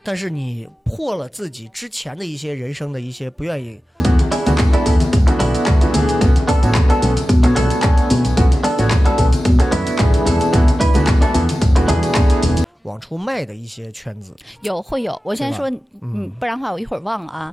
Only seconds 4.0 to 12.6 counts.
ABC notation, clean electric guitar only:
X:1
M:4/4
L:1/16
Q:"Swing 16ths" 1/4=111
K:Bdor
V:1 name="Clean electric guitar"
z2 [DEG]2 z [DEA] z4 [DEF]4 z2 | z2 [B,DA]2 z [B,DA] z4 [B,DA]4 z2 | z2 [B,DA]2 z [B,DA] z4 [B,DE]4 [DEA]2- | [DEA] z [DEB]2 z [DEA] z4 [DEG]4 z2 |]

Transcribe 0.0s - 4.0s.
但是你破了自己之前的一些人生的一些不愿意